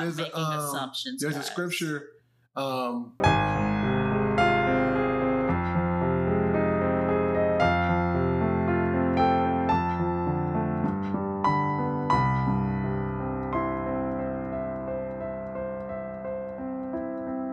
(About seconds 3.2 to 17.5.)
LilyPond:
\new Staff \with { instrumentName = "Grand piano" } { \time 4/4 \key f \dorian \tempo 4 = 52 << { aes''4 f''2~ f''8 r8 | \key c \major f''4. g''8 a''4. b''8 | b''4 c'''2~ c'''8 r8 | } \\ { aes,,16 aes,16 c16 aes16 f'16 c'16 aes'16 c'16 f,16 f16 c16 aes16 ees'16 c'16 aes'16 ees''16 | f,16 f16 c16 a16 f'16 c'16 a'16 c'16 f,16 f16 d16 a16 g,16 g16 d16 b16 | c,16 g,16 c16 c'16 e'16 c'16 c''16 e''16 c''16 e''16 c''16 e''16 c''16 c'16 e'16 c'16 | } >> }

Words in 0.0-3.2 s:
there's a, making um, assumptions. there's a scripture um